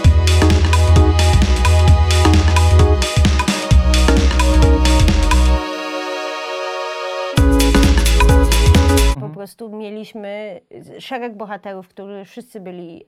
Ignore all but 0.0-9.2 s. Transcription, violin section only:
Already playing: F#4 G#4 B4 D#5
3.48 F#4 A#4 C#5
7.38 C#4 E4 G#4 B4

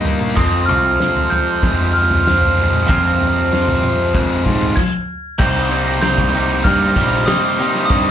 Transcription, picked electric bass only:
Already playing: G2
0.37 F2
0.69 C2
1.63 F2
2.90 F2
4.15 F2
4.46 G#2
5.40 C2
6.19 C2
6.65 G2
6.97 A#1
7.91 G2

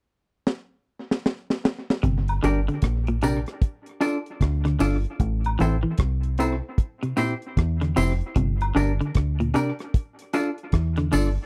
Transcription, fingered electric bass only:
2.04 G1
2.44 G1
2.83 A#1
4.41 D2
4.81 G1
5.20 A1
5.61 A1
6.00 C2
7.58 E2
7.98 F1
8.36 G1
8.76 G1
9.16 D2
10.73 E2
11.13 G1

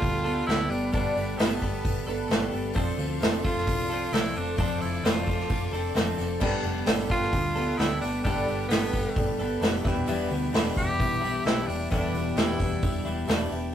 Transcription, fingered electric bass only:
0.02 D2
0.47 D2
0.69 G1
0.94 G1
1.16 G1
1.38 G1
1.62 G1
1.84 G1
2.06 G1
2.29 G1
2.52 G1
2.76 F1
2.98 D2
3.21 F1
3.44 F1
3.67 C2
4.12 C2
4.35 F1
4.59 F1
4.82 F1
5.04 F1
5.27 F1
5.49 F1
5.71 F1
5.95 F1
6.18 F1
6.41 G1
6.63 F1
6.86 G1
7.10 G1
7.33 D2
7.78 D2
8.01 G1
8.24 G1
8.47 G1
8.69 G1
8.93 G1
9.16 G1
9.38 G1
9.61 F1
9.85 E1
10.07 E1
10.30 D2
10.53 E1
10.76 E1
10.99 B1
11.45 B1
11.68 E1
11.91 E1
12.13 E1
12.36 E1
12.60 E1
12.83 E1
13.05 E1
13.28 E1
13.51 E1

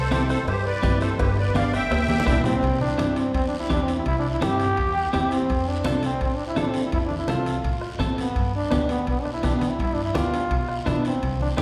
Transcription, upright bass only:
Already playing: C2
0.47 G2
0.83 G2
1.20 G1
1.91 D2
2.26 D2
2.62 C2
2.98 G2
3.34 E2
3.70 E2
4.06 C2
4.42 G2
4.78 E2
5.14 E2
5.49 F2
5.85 C2
6.21 A2
6.58 A2
6.93 F2
7.29 C2
7.64 A2
8.00 A2
8.36 G2
8.72 D2
9.07 B2
9.44 B2
9.79 G2
10.16 D2
10.51 B2
10.87 B2
11.23 C2

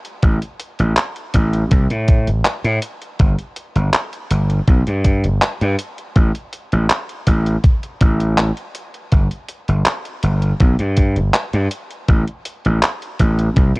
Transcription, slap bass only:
0.23 A1
0.80 A1
1.35 A1
1.72 C2
1.90 A2
2.28 A1
2.64 A2
3.20 G1
3.76 G1
4.31 G1
4.68 B1
4.87 G2
5.25 G1
5.61 G2
6.16 A1
6.73 A1
7.27 A1
8.01 A1
9.12 G1
9.69 G1
10.23 G1
10.61 B1
10.79 G2
11.17 G1
11.54 G2
12.09 A1
12.65 A1
13.20 A1
13.57 C2
13.76 A2

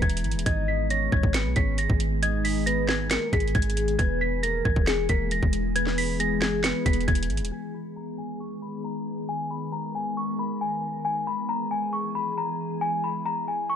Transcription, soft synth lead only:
0.46 D#5
0.90 C#5
1.35 B4
1.56 C#5
2.22 D#5
2.66 B4
3.11 A#4
3.33 G#4
3.99 B4
4.43 A#4
4.88 G#4
5.10 A#4
5.76 B4
6.20 G#4
6.64 B4

